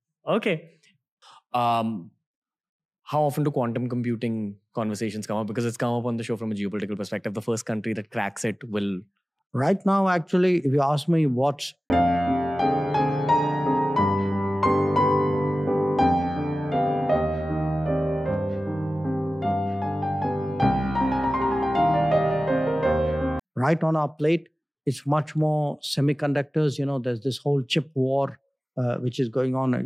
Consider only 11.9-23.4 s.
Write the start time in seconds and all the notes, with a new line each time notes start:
11.90 F2 F5
12.27 C3
12.59 D3 C4 G#4 G5
12.94 D3 C4 G#4 G#5
13.29 D3 A#5
13.65 D3 C4 G#4
13.96 G2 B5
14.32 G3
14.63 D3 B3 G4 C6
14.96 D3 B3 G4 B5
15.33 D3
15.67 D3 B3 G4
15.99 F2 G5
16.36 D3
16.72 B3 G4 F5
17.09 D#2 D#5
17.50 D#3
17.86 C4 G4 D5
18.26 G2 C5
18.67 D#3
19.04 C4 G4
19.42 G2 F5
19.82 D3 G#5
20.02 G5
20.22 B3 G4 G#5
20.60 C2 G5
20.95 A#5
21.00 C4
21.12 G#5
21.24 A#5
21.34 C6
21.40 G4 A#5
21.52 G#5
21.63 G5
21.75 D#3 F5
21.94 D5
22.11 G4 D#5
22.31 D5
22.47 C4 C5
22.67 A#4
22.83 D#2 C5
23.21 C4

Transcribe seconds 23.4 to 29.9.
right on our plate, it's much more semiconductors. You know, there's this whole chip war uh, which is going on.